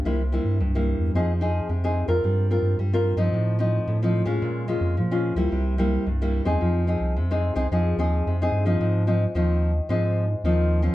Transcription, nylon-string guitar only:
\new Staff \with { instrumentName = "Nylon-string guitar" } { \time 4/4 \key f \minor \tempo 4 = 110 << { <g bes e'>16 r16 <g bes e'>8 r16 <g bes e'>8. <c' ees' aes'>16 r16 <c' ees' aes'>8 r16 <c' ees' aes'>8 <c' f' bes'>16~ | <c' f' bes'>8 <c' f' bes'>8 r16 <c' f' bes'>8 <f c' ees'>8. <f c' ees'>8. <f c' ees'>8 <aes des' f'>16~ | <aes des' f'>8 <aes des' f'>8 r16 <aes des' f'>8 <g bes e'>8. <g bes e'>8 r16 <g bes e'>8 <c' ees' aes'>16~ | <c' ees' aes'>8 <c' ees' aes'>8 r16 <c' ees' aes'>8 <c' ees' aes'>16 <c' ees' aes'>8 <c' ees' aes'>8. <c' ees' aes'>8 <f c' ees'>16~ |
\key aes \major <f c' ees'>8 <f c' ees'>16 r16 <f c' ees'>8. r16 <f c' ees'>8. r16 <f c' ees'>8. <f c' des'>16 | } \\ { c4 g,4 f4 c4 | g4 g4 a,4 a,4 | bes,4 f4 c4 g,4 | f4 c4 f4 c4 |
aes,4 ees4 aes,4 ees4 | } >> }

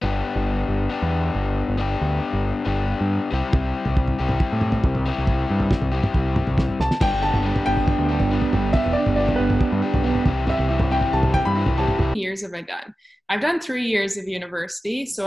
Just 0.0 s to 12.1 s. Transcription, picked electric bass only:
\new Staff \with { instrumentName = "Picked electric bass" } { \clef bass \time 4/4 \key g \major \tempo 4 = 138 g,,8 r16 g,,8. g,,8 r16 e,8. g,,8. g,,16~ | g,,8 d,8 r16 g,,8 r16 g,,8. g,8 r16 c,16 r16 | c,8 r16 c,8. c,8 r16 a,8. c,8. c,16~ | c,8 g,8 r16 c,8 r16 c,8. c,8 r16 c,16 r16 |
g,,16 g,,8 g,,8 r16 g,,8. d,8 g,,8 r16 g,,8 | r16 e,,16 r16 g,,8. g,,8 r16 g,16 r16 b,,8 r16 c,8~ | c,16 c,8 c,8 r16 c,8. g,8 c,8 r16 c,8 | }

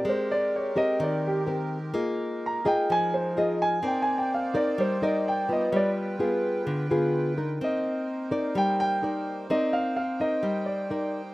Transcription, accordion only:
\new Staff \with { instrumentName = "Accordion" } { \time 4/4 \key g \phrygian \tempo 4 = 127 << { bes'1~ | bes'1 | d''1 | g''1 |
\key c \minor bes'1 | g''1 | } \\ { <aes c' g'>1 | <aes ees'>1 | <bes c''>1 | <f' b'>1 |
<bes ees' c''>1~ | <bes ees' c''>1 | } >> }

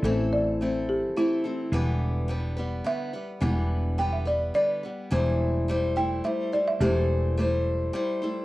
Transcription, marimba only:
\new Staff \with { instrumentName = "Marimba" } { \time 3/4 \key e \minor \tempo 4 = 106 a'8 d''4 g'8 e'4 | r2 e''4~ | e''4 g''16 e''16 d''8 d''4~ | d''4 r8 g''8 e''8 d''16 e''16 |
g'2. | }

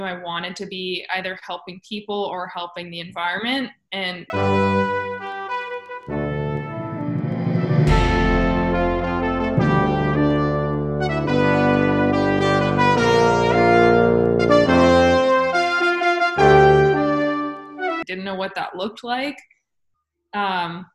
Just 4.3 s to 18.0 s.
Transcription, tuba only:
\new Staff \with { instrumentName = "Tuba" } { \clef bass \time 3/4 \key d \mixolydian \tempo 4 = 105 g,4 r2 | d,4 r2 | f,2. | d,2. |
g,,2. | bes,,2. | f,4 r2 | d,4 r2 | }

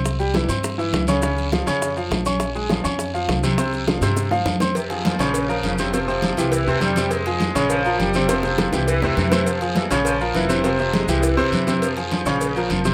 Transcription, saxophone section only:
\new Staff \with { instrumentName = "Saxophone section" } { \clef bass \time 4/4 \key c \phrygian \tempo 4 = 204 r1 | r1 | r1 | r1 |
\key f \minor c4 f4 des4 des4 | f2 e4 g4 | aes2 f4 g4 | f2 e4 e4 |
f4 e8 f8 f4 e4 | f4 aes4 e2 | f4 f4 des4 f8 r8 | }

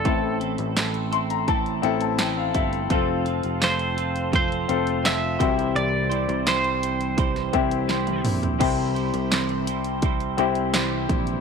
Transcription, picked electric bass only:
\new Staff \with { instrumentName = "Picked electric bass" } { \clef bass \time 4/4 \key c \mixolydian \tempo 4 = 84 a,,8. a,,4.~ a,,16 a,,4 g,,8 | f,,8. f,,4.~ f,,16 f,,4 c,8 | c,8. c,4.~ c,16 c,4 bes,,8 | c,8. c,4.~ c,16 c,4 bes,,8 | }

